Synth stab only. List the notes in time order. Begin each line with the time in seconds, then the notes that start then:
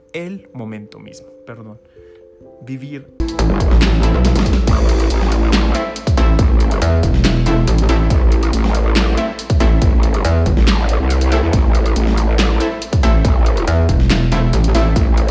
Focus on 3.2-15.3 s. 4.03 A3 C4 E4
5.75 A3 C4 E4
6.17 A3 C4 E4
7.46 A3 C4 E4
7.89 A3 C4 E4
9.17 A3 C4 E4
9.60 A3 C4 E4
11.32 A3 C4 E4
12.60 A3 C4 E4
13.03 A3 C4 E4
14.32 A3 C4 E4
14.75 A3 C4 E4